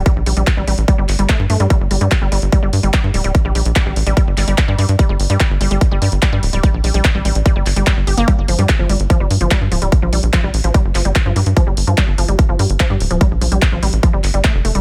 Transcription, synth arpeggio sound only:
\new Staff \with { instrumentName = "Synth arpeggio sound" } { \clef bass \time 4/4 \key g \minor \tempo 4 = 146 g16 r16 g16 g16 r16 g16 g16 r16 g16 g16 r16 g16 a16 r16 a16 g16 | g16 r16 g16 g16 r16 g16 g16 r16 g16 g16 r16 g16 g16 r16 g16 g16 | r16 g16 g16 r16 g16 g16 r16 g16 g16 r16 g16 g16 r16 g16 g16 r16 | g16 g16 r16 g16 g16 r16 g16 g16 r16 g16 g16 r16 g16 g16 r16 g16 |
g16 r16 g16 g16 r16 g16 g16 r16 g16 g16 r16 g16 g16 r16 g'16 bes16 | g16 r16 f16 g16 r16 f16 g16 r16 f16 g16 r16 f16 g16 r16 f16 g16 | r16 f16 g16 r16 f16 g16 r16 f16 g16 r16 f16 g16 r16 f16 g16 r16 | f16 g16 r16 f16 g16 r16 f16 g16 r16 f16 g16 r16 f16 g16 r16 f16 |
g16 r16 f16 g16 r16 f16 g16 r16 f16 g16 r16 g16 a16 r16 a16 g16 | }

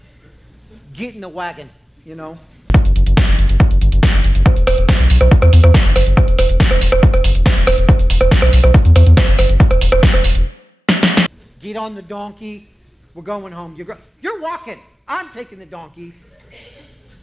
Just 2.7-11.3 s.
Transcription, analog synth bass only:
\new Staff \with { instrumentName = "Analog synth bass" } { \clef bass \time 4/4 \tempo 4 = 140 r16 fis,,16 fis,,16 fis,,16 r16 fis,,16 fis,,16 fis,,16 r16 fis,,16 g,,16 fis,,16 r16 fis,,16 fis,,16 fis,,16 | r16 e,,16 e,,16 e,,16 r16 b,,16 b,,16 b,,16 r16 e,16 e,16 e,16 r16 fis,,16 fis,,16 fis,,16 | r16 e,,16 e,,16 e,,16 r16 e,,16 e,,16 e,,16 r16 e,,16 fis,,16 e,,16 r16 e,,16 e,,16 e,,16 | r16 e,,16 e,,16 e,,16 r16 b,,16 b,,16 b,,16 r16 e,16 e,16 e,16 r16 fis,,16 fis,,16 fis,,16 |
r16 e,,16 e,,16 e,,16 r16 e,,16 e,,16 e,,16 r2 | }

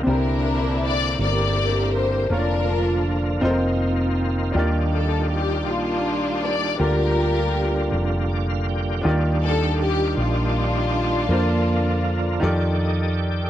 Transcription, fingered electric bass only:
\new Staff \with { instrumentName = "Fingered electric bass" } { \clef bass \time 6/8 \key bes \major \tempo 4. = 53 c,4. g,,4. | f,,4. f,,4. | ees,4. bes,,4. | d,4. f,,4. |
ees,4. bes,,4. | f,4. f,4. | }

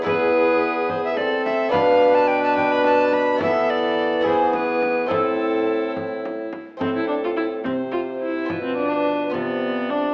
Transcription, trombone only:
\new Staff \with { instrumentName = "Trombone" } { \time 6/8 \key a \minor \tempo 4. = 71 b2 c'4 | d'2. | b4. b4. | c'2~ c'8 r8 |
c'4. c'4. | f4. f4. | }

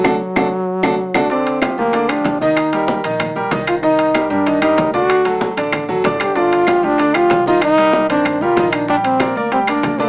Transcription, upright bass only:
\new Staff \with { instrumentName = "Upright bass" } { \clef bass \time 4/4 \key g \minor \tempo 4 = 190 d,8 r8 d,8 r4 d,8 r8 d,8 | r4. d,4. ees,4~ | ees,4. bes,,4 bes,,8 c,4~ | c,4. g,4. d,4~ |
d,4. a,,4. g,,4~ | g,,4. d,4. c,4~ | c,4. g,4 c,8 bes,,4~ | bes,,4. d,4. d,4 | }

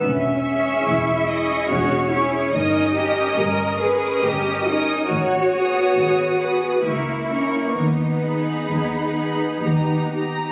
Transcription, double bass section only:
\new Staff \with { instrumentName = "Double bass section" } { \clef bass \time 3/4 \key gis \minor \tempo 4 = 70 e,,4 e,,4 e,,4 | g,,4 g,,4 g,,4 | gis,,4 gis,,4 cis,4 | dis,4 dis,4 dis,4 | }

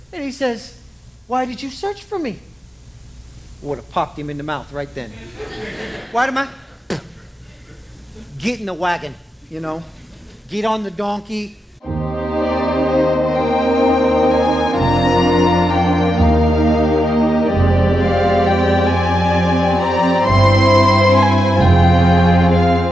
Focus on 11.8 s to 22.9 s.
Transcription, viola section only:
\new Staff \with { instrumentName = "Viola section" } { \time 6/8 \key ees \major \tempo 4. = 44 << { ees'4. ees'4. | d'4. ees'4. | c'2.~ | c'4. c'4. | } \\ { c'2.~ | c'4. bes4. | aes4. c'4.~ | c'4. c'4. | } >> }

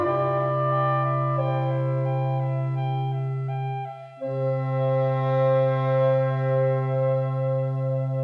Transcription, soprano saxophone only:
\new Staff \with { instrumentName = "Soprano saxophone" } { \time 3/4 \key c \major \tempo 4 = 44 g''16 e''16 g''16 e''16 g''16 e''16 g''16 e''16 g''16 e''16 g''16 e''16 | e''2. | }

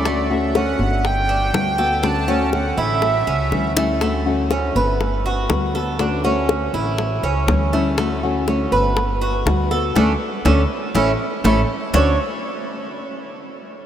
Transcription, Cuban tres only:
\new Staff \with { instrumentName = "Cuban tres" } { \time 4/4 \key d \major \tempo 4 = 121 a4 cis'8 r4 d'4 a'8 | d'8 cis'4 e'4 cis'4 a8 | a4 cis'8 b'4 fis'4 a'8 | d'8 cis'4 e'4 cis'4 a8 |
a4 cis'8 b'4 fis'4 a'8 | <a cis' d'>8 r8 <a cis' d'>8 r8 <a cis' e'>8 r8 <a cis' e'>8 r8 | <d' a' cis''>8 r2. r8 | }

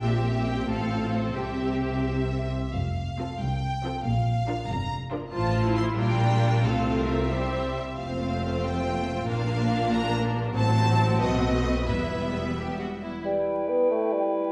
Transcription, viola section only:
\new Staff \with { instrumentName = "Viola section" } { \time 6/8 \key f \major \tempo 4. = 91 << { g'4. f'4. | g'2~ g'8 r8 | r4 c'8 r4 c'8 | r4 d'8 r4 d'8 |
f'8. e'8. d'4. | c'4. c'4 r8 | c'2. | d'2. |
\key e \minor c'2. | b2~ b8 r8 | r2. | } \\ { c'2.~ | c'2~ c'8 r8 | r4 f8 r4 f8 | r4 f8 r4 f8 |
f4. g4. | a4. g4 r8 | a2. | bes2. |
fis4. a4. | g2~ g8 r8 | r2. | } >> }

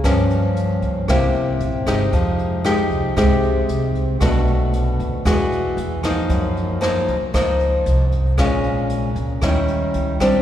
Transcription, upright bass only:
\new Staff \with { instrumentName = "Upright bass" } { \clef bass \time 4/4 \key f \dorian \tempo 4 = 115 g,4. des,8 c,8 c,8 bes,,8 g,,8 | f,4. c,8 c,4 c,4 | b,,4. d,8 e,4 e,4 | ges,4. des,8 des,4 c,4 |
bes,,4. des,8 ees,4 des,8 bes,,8 | }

